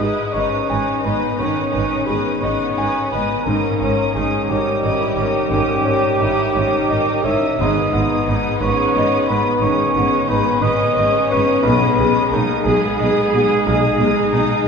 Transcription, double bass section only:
0.35 0.43 G#1 soft
0.71 0.79 G#1 soft
1.05 1.13 G#1 soft
1.41 1.49 G#1 soft
1.76 1.84 G#1 soft
2.11 2.19 G#1 soft
2.45 2.53 G#1 soft
2.79 2.87 G#1 soft
3.13 3.21 G#1 soft
3.47 3.55 G#1 soft
3.81 3.89 G#1 soft
4.16 4.24 G#1 soft
4.50 4.58 G#1 soft
4.84 4.92 G#1 soft
5.17 5.25 G#1 soft
5.51 5.59 G#1 soft
5.86 5.94 G#1 soft
6.21 6.29 G#1 soft
6.57 6.65 G#1 soft
6.91 6.99 G#1 soft
7.24 7.32 G#1 soft
7.59 7.67 G#1 medium
7.95 8.03 G#1 medium
8.28 8.36 G#1 soft
8.62 8.70 G#1 medium
8.97 9.05 G#1 soft
9.29 9.37 G#1 soft
9.62 9.70 G#1 medium
9.96 10.04 G#1 soft
10.30 10.38 G#1 soft
10.63 10.71 G#1 medium
10.98 11.06 G#1 soft
11.34 11.42 G#1 soft
11.66 11.74 B1 medium
12.00 12.08 B1 medium
12.33 12.41 B1 medium
12.66 12.74 B1 medium
13.00 13.08 B1 medium
13.34 13.42 B1 soft
13.67 13.75 B1 medium
13.99 14.07 B1 medium
14.32 14.40 B1 medium

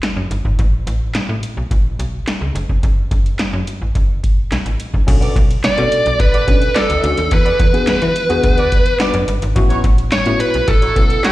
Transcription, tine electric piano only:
5.07 5.37 C#4 medium
5.07 5.37 D4 medium
5.07 5.37 F#4 medium
5.07 5.37 A4 loud
5.77 6.07 C#4 medium
5.77 6.07 D4 medium
5.77 6.07 F#4 medium
5.77 6.07 A4 medium
6.47 6.71 C#4 medium
6.47 6.71 D4 medium
6.47 6.71 F#4 medium
6.47 6.71 A4 medium
7.03 7.31 C#4 medium
7.03 7.31 D4 medium
7.03 7.32 F#4 medium
7.03 7.32 A4 loud
7.73 7.97 B3 medium
7.73 7.97 D4 medium
7.73 7.97 F#4 medium
7.73 7.98 G#4 medium
8.29 8.59 B3 loud
8.29 8.59 D4 medium
8.29 8.60 F#4 medium
8.29 8.60 G#4 loud
8.99 9.23 B3 medium
8.99 9.24 D4 medium
8.99 9.24 F#4 medium
8.99 9.24 B4 medium
9.55 9.85 B3 medium
9.55 9.86 C#4 medium
9.55 9.86 E4 medium
9.55 9.86 F#4 loud
10.26 10.56 B3 medium
10.26 10.56 C#4 medium
10.26 10.56 E4 medium
10.26 10.56 F#4 medium
10.96 11.20 B3 medium
10.96 11.20 C#4 medium
10.96 11.20 E4 medium
10.96 11.20 A4 medium

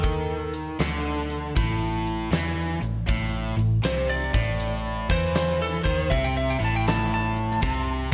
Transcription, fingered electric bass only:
0.00 0.76 D#2 medium
0.80 1.52 D2 medium
1.57 2.28 A1 medium
2.31 2.78 E2 medium
2.82 3.06 A1 medium
3.09 3.54 A1 medium
3.57 3.81 A1 medium
3.84 4.30 C2 medium
4.35 5.06 A1 medium
5.10 5.81 E2 medium
5.85 6.09 D#2 medium
6.11 6.57 C2 medium
6.61 7.58 A1 medium
7.63 8.09 C2 medium

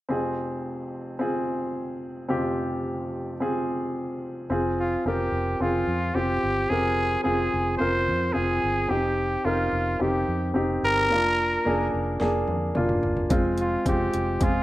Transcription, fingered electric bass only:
4.50 4.95 F1 medium
5.05 5.28 F1 medium
5.32 5.55 F1 medium
5.60 5.83 F1 medium
5.87 6.10 F2 medium
6.15 6.38 F1 medium
6.43 6.66 G1 medium
6.71 7.16 F1 medium
7.26 7.48 F1 medium
7.54 7.76 F1 medium
7.81 8.09 F1 medium
8.08 8.31 F2 medium
8.36 8.58 F1 medium
8.64 8.86 G1 medium
8.90 9.36 F1 medium
9.45 9.68 F1 medium
9.73 9.95 F1 medium
10.01 10.23 F1 medium
10.28 10.51 F2 medium
10.55 10.78 F1 medium
10.83 11.11 G1 medium
11.11 11.56 F1 medium
11.66 11.89 F1 medium
11.94 12.16 F1 medium
12.21 12.43 F1 medium
12.48 12.71 F2 medium
12.77 12.99 F1 medium
13.04 13.27 G1 medium
13.30 13.76 F1 medium
13.86 14.09 F1 medium
14.14 14.37 F1 medium
14.41 14.62 F1 medium

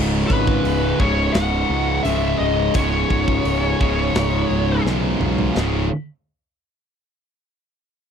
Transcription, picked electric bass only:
0.00 0.23 C#1 medium
0.30 0.59 G#1 medium
0.64 0.93 C#1 medium
1.00 1.28 C#1 medium
1.35 1.63 C#1 medium
1.70 1.99 C#2 medium
2.05 2.34 C#1 medium
2.40 2.69 C#1 medium
2.75 3.04 C#1 loud
3.11 3.39 C#1 medium
3.45 3.74 C#1 medium
3.81 4.09 C#1 medium
4.14 4.44 C#1 medium
4.51 4.79 C#1 medium
4.85 5.14 B1 medium
5.20 5.49 B1 medium
5.57 5.89 C#1 medium

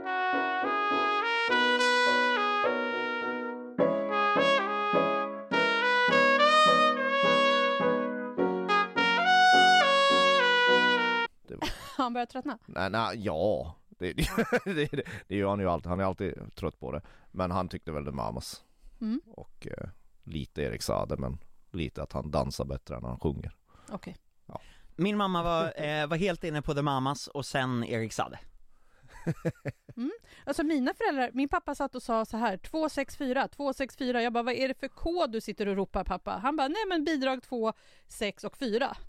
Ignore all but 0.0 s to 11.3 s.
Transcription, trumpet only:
0.06 0.66 F#4 medium
0.65 1.24 G#4 medium
1.22 1.50 A#4 loud
1.51 1.77 B4 loud
1.79 2.38 B4 loud
2.37 2.67 G#4 medium
2.66 3.51 A#4 medium
4.11 4.40 G#4 medium
4.39 4.60 C#5 loud
4.59 4.68 G4 medium
4.67 5.24 G#4 medium
5.53 5.84 A#4 loud
5.82 6.10 B4 loud
6.11 6.37 C#5 loud
6.39 6.92 D#5 loud
6.98 8.07 C#5 loud
8.69 8.81 G#4 medium
8.97 9.20 A#4 loud
9.18 9.26 F5 medium
9.25 9.84 F#5 loud
9.82 10.41 C#5 loud
10.40 10.99 B4 loud
10.97 11.27 A#4 medium

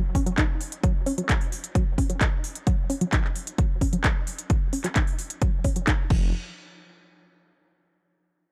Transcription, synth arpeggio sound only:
0.15 0.21 C#4 medium
0.26 0.30 F#3 medium
0.38 0.43 D#4 medium
0.83 0.92 F#3 loud
1.06 1.12 C#4 medium
1.18 1.21 F#3 medium
1.29 1.35 D#4 medium
1.75 1.84 F#3 loud
1.98 2.04 C#4 medium
2.10 2.13 F#3 medium
2.21 2.27 D#4 medium
2.67 2.75 F#3 loud
2.90 2.95 C#4 medium
3.01 3.05 F#3 medium
3.12 3.18 D#4 medium
3.58 3.67 F#3 loud
3.81 3.87 C#4 medium
3.93 3.96 F#3 medium
4.04 4.10 D#4 medium
4.50 4.59 F#3 loud
4.73 4.79 C#4 medium
4.84 4.88 F#3 medium
4.96 5.02 D#4 medium
5.42 5.50 F#3 loud
5.64 5.70 C#4 medium
5.76 5.79 F#3 medium
5.87 5.93 D#4 medium
6.10 6.31 F3 medium

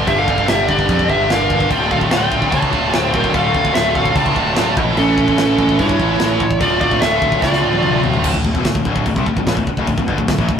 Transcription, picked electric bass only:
0.07 0.26 G1 loud
0.28 0.46 G1 medium
0.49 0.67 G1 medium
0.68 0.87 G1 medium
0.89 1.07 F2 loud
1.09 1.28 G1 medium
1.31 1.49 G1 loud
1.50 1.69 G1 medium
1.70 1.89 D1 medium
1.91 2.10 D1 medium
2.11 2.30 D1 medium
2.32 2.50 D1 medium
2.52 2.71 C#2 medium
2.73 2.91 D1 medium
2.93 3.12 D1 loud
3.14 3.32 D1 medium
3.34 3.53 D1 loud
3.55 3.73 D1 medium
3.75 3.93 D1 medium
3.95 4.14 D1 loud
4.16 4.34 C#2 loud
4.36 4.55 D1 medium
4.57 4.77 D1 loud
4.77 4.95 A1 medium
4.98 5.16 A1 loud
5.18 5.36 A1 medium
5.39 5.57 A1 medium
5.58 5.77 A1 loud
5.79 5.98 G2 loud
6.00 6.18 A1 medium
6.21 6.39 A1 loud
6.40 6.59 A1 loud
6.60 6.79 D1 medium
6.81 7.00 D1 medium
7.02 7.20 D1 loud
7.22 7.40 D1 medium
7.42 7.61 C#2 medium
7.64 7.82 D1 medium
7.84 8.02 D1 loud
8.04 8.22 D1 medium
8.24 8.34 D1 loud
8.35 8.44 D1 medium
8.44 8.54 D1 medium
8.55 8.64 E1 loud
8.65 8.75 D1 medium
8.75 8.85 D1 medium
8.85 9.04 D1 loud
9.06 9.16 D1 medium
9.16 9.26 C2 loud
9.26 9.36 D1 medium
9.37 9.46 D1 medium
9.47 9.56 A1 loud
9.57 9.67 D1 medium
9.67 muted picked electric bass stroke soft
9.78 9.87 D1 medium
9.87 9.97 D1 medium
9.98 10.07 D1 medium
10.08 10.18 G1 loud
10.19 10.28 D1 medium
10.28 10.38 D1 medium
10.38 10.48 A1 medium
10.49 10.59 D1 medium

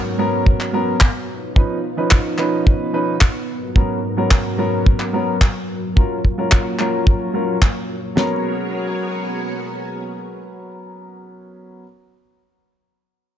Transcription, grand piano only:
0.00 0.15 F#3 medium
0.00 0.15 B3 medium
0.00 0.16 C#4 medium
0.00 0.16 A#4 medium
0.18 0.70 F#3 medium
0.18 0.70 B3 medium
0.18 0.71 C#4 medium
0.18 0.71 A#4 loud
0.73 0.94 F#3 medium
0.73 0.94 B3 medium
0.73 0.94 C#4 medium
0.73 0.95 A#4 loud
1.55 1.77 F3 medium
1.55 1.77 C#4 medium
1.55 1.77 D#4 medium
1.55 1.77 B4 medium
1.97 2.35 F3 medium
1.97 2.35 C#4 medium
1.97 2.36 D#4 medium
1.97 2.36 B4 medium
2.38 2.90 F3 medium
2.38 2.90 C#4 medium
2.38 2.90 D#4 medium
2.38 2.91 B4 loud
2.93 3.14 F3 medium
2.93 3.14 C#4 medium
2.93 3.15 D#4 medium
2.93 3.15 B4 loud
3.75 3.97 F#3 medium
3.75 3.97 B3 medium
3.75 3.97 C#4 medium
3.75 3.97 A#4 medium
4.17 4.55 F#3 medium
4.17 4.55 B3 medium
4.17 4.56 C#4 medium
4.17 4.56 A#4 medium
4.58 5.10 F#3 medium
4.58 5.10 B3 medium
4.58 5.11 C#4 medium
4.58 5.11 A#4 loud
5.13 5.34 F#3 medium
5.13 5.35 B3 medium
5.13 5.35 C#4 medium
5.13 5.35 A#4 medium
5.96 6.17 F#3 medium
5.96 6.17 C#4 medium
5.96 6.17 F4 medium
5.96 6.18 A#4 medium
6.38 6.76 F#3 medium
6.38 6.76 C#4 medium
6.38 6.76 F4 medium
6.38 6.76 A#4 medium
6.79 7.31 F#3 medium
6.79 7.31 C#4 medium
6.79 7.31 F4 medium
6.79 7.31 A#4 loud
7.34 7.55 F#3 medium
7.34 7.55 C#4 medium
7.34 7.55 F4 medium
7.34 7.55 A#4 medium
8.15 11.82 F#3 medium
8.15 11.83 B3 medium
8.15 11.83 C#4 medium
8.15 11.84 A#4 medium

